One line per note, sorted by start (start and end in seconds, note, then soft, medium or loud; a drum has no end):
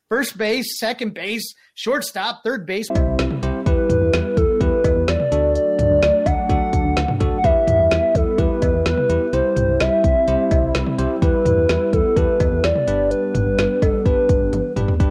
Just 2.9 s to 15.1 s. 2.90 5.27 G3 medium
2.90 3.64 C4 medium
2.90 3.22 E4 medium
2.90 5.28 E4 medium
2.90 3.22 G4 medium
2.90 3.22 C5 medium
2.90 3.15 E5 loud
2.95 3.04 C2 loud
2.95 kick loud
2.95 closed hi-hat medium
2.95 cowbell medium
3.07 3.16 C2 loud
3.19 3.28 C2 loud
3.19 snare loud
3.19 closed hi-hat medium
3.31 mid tom medium
3.43 3.51 C2 loud
3.43 3.59 E4 medium
3.43 3.59 G4 medium
3.43 3.59 C5 medium
3.43 closed hi-hat medium
3.66 3.75 E2 loud
3.66 5.30 B3 medium
3.66 4.33 E4 medium
3.66 4.33 G4 medium
3.66 4.38 B4 loud
3.66 4.33 B4 medium
3.66 kick loud
3.66 closed hi-hat medium
3.90 3.98 E2 loud
3.90 closed hi-hat medium
3.90 mid tom loud
4.02 4.10 E2 loud
4.13 4.22 E2 loud
4.13 snare loud
4.13 closed hi-hat medium
4.37 4.46 E2 loud
4.37 4.62 A4 medium
4.37 kick medium
4.37 closed hi-hat medium
4.61 4.69 E2 loud
4.61 5.11 E4 medium
4.61 5.11 G4 medium
4.61 5.10 B4 loud
4.61 5.11 B4 medium
4.61 kick medium
4.61 closed hi-hat medium
4.84 4.93 E2 medium
4.84 kick medium
4.84 closed hi-hat medium
4.84 cowbell medium
4.96 5.05 E2 loud
5.08 5.17 E2 loud
5.08 5.55 D5 loud
5.08 snare loud
5.08 closed hi-hat medium
5.20 mid tom medium
5.32 5.57 D2 loud
5.32 7.42 F#3 medium
5.32 7.42 A3 medium
5.32 6.07 D4 medium
5.32 7.42 D4 loud
5.32 6.07 F#4 medium
5.32 6.07 A4 medium
5.32 closed hi-hat medium
5.55 6.27 D5 loud
5.55 closed hi-hat medium
5.79 5.87 D2 loud
5.79 closed hi-hat medium
5.79 mid tom loud
5.91 5.99 D2 loud
6.02 6.11 D2 loud
6.02 snare loud
6.02 closed hi-hat medium
6.26 6.35 D2 loud
6.26 6.49 F#5 loud
6.26 kick medium
6.26 closed hi-hat medium
6.26 cowbell medium
6.50 6.58 D2 loud
6.50 7.00 D4 medium
6.50 7.00 F#4 medium
6.50 7.00 A4 medium
6.50 7.17 F#5 loud
6.50 kick loud
6.50 closed hi-hat medium
6.73 6.82 D2 loud
6.73 kick loud
6.73 closed hi-hat medium
6.85 6.94 D2 loud
6.97 7.06 D2 loud
6.97 snare loud
6.97 closed hi-hat medium
7.08 mid tom medium
7.21 7.29 D2 loud
7.21 7.37 D4 medium
7.21 7.37 F#4 medium
7.21 7.37 A4 medium
7.21 kick medium
7.21 closed hi-hat medium
7.37 7.46 F#5 medium
7.44 7.53 E2 medium
7.44 12.83 G3 medium
7.44 9.31 B3 medium
7.44 8.11 E4 medium
7.44 9.31 E4 medium
7.44 8.11 G4 medium
7.44 8.11 B4 medium
7.44 8.17 E5 loud
7.44 kick loud
7.44 closed hi-hat medium
7.68 7.76 E2 loud
7.68 closed hi-hat medium
7.68 mid tom loud
7.80 7.88 E2 medium
7.91 8.00 E2 loud
7.91 snare loud
7.91 closed hi-hat medium
8.15 8.24 E2 loud
8.15 8.40 A4 loud
8.15 kick medium
8.15 closed hi-hat medium
8.38 8.47 E2 loud
8.38 8.89 E4 medium
8.38 8.89 G4 medium
8.38 8.89 B4 medium
8.38 8.86 B4 loud
8.38 kick loud
8.38 closed hi-hat medium
8.62 8.71 E2 loud
8.62 kick loud
8.62 closed hi-hat medium
8.62 cowbell medium
8.74 8.83 E2 loud
8.86 8.94 E2 loud
8.86 9.35 B4 loud
8.86 snare loud
8.86 closed hi-hat medium
8.97 mid tom medium
9.09 9.18 E2 loud
9.09 9.26 E4 medium
9.09 9.26 G4 medium
9.09 9.26 B4 medium
9.09 closed hi-hat medium
9.33 9.42 C2 loud
9.33 11.20 C4 medium
9.33 12.84 E4 loud
9.33 10.00 E4 medium
9.33 10.00 G4 medium
9.33 9.82 C5 loud
9.33 10.00 C5 medium
9.33 closed hi-hat medium
9.56 9.65 C2 medium
9.56 closed hi-hat medium
9.56 mid tom loud
9.69 9.77 C2 loud
9.80 9.89 C2 loud
9.80 10.75 E5 loud
9.80 snare loud
9.80 closed hi-hat medium
10.04 10.13 C2 loud
10.04 kick medium
10.04 closed hi-hat medium
10.28 10.36 C2 loud
10.28 10.78 E4 medium
10.28 10.78 G4 medium
10.28 10.78 C5 medium
10.28 closed hi-hat medium
10.51 10.60 C2 loud
10.51 kick loud
10.51 closed hi-hat medium
10.51 cowbell medium
10.63 10.72 C2 loud
10.75 10.84 C2 loud
10.75 snare loud
10.75 closed hi-hat medium
10.87 mid tom medium
10.99 11.07 C2 loud
10.99 11.15 E4 medium
10.99 11.15 G4 medium
10.99 11.15 C5 medium
10.99 closed hi-hat medium
11.22 11.31 E2 loud
11.22 12.86 B3 medium
11.22 11.89 E4 medium
11.22 11.89 G4 medium
11.22 11.89 B4 medium
11.22 11.94 B4 loud
11.22 kick loud
11.22 closed hi-hat medium
11.45 11.54 E2 loud
11.45 closed hi-hat medium
11.45 mid tom loud
11.58 11.66 E2 loud
11.69 11.78 E2 loud
11.69 snare loud
11.69 closed hi-hat medium
11.93 12.02 E2 loud
11.93 12.18 A4 medium
11.93 kick medium
11.93 closed hi-hat medium
12.16 12.25 E2 loud
12.16 12.67 E4 medium
12.16 12.67 G4 medium
12.16 12.67 A4 medium
12.16 12.65 B4 loud
12.16 kick loud
12.16 closed hi-hat medium
12.40 12.49 E2 loud
12.40 kick loud
12.40 closed hi-hat medium
12.40 cowbell medium
12.52 12.61 E2 loud
12.64 12.72 E2 loud
12.64 13.10 D5 loud
12.64 snare loud
12.64 closed hi-hat medium
12.76 mid tom medium
12.87 13.13 G1 loud
12.87 14.98 G3 medium
12.87 14.98 B3 medium
12.87 14.98 D4 medium
12.87 13.63 D4 medium
12.87 13.63 G4 medium
12.87 13.63 B4 medium
12.87 closed hi-hat medium
13.11 13.84 B4 loud
13.11 closed hi-hat medium
13.35 13.43 G1 loud
13.35 closed hi-hat medium
13.35 mid tom loud
13.46 13.55 G1 loud
13.58 13.67 G1 loud
13.58 snare loud
13.58 closed hi-hat medium
13.82 13.91 G1 loud
13.82 14.05 A4 medium
13.82 kick medium
13.82 closed hi-hat medium
13.82 cowbell medium
14.05 14.14 G1 loud
14.05 14.56 D4 medium
14.05 14.56 G4 medium
14.05 14.56 B4 medium
14.05 14.72 B4 medium
14.05 kick loud
14.05 closed hi-hat medium
14.29 14.38 G1 loud
14.29 kick loud
14.29 closed hi-hat medium
14.41 14.50 G1 medium
14.53 14.61 G1 loud
14.53 closed hi-hat medium
14.53 high tom medium
14.76 14.85 G1 loud
14.76 14.93 D4 medium
14.76 14.93 G4 medium
14.76 14.93 B4 medium
14.76 closed hi-hat medium
14.76 mid tom medium
14.88 floor tom loud
15.00 15.09 G1 loud
15.00 15.10 G3 medium
15.00 15.10 B3 medium
15.00 15.10 D4 medium
15.00 15.10 G4 medium
15.00 15.10 B4 medium
15.00 kick loud
15.00 closed hi-hat medium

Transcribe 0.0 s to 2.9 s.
First base, second base, shortstop, third base.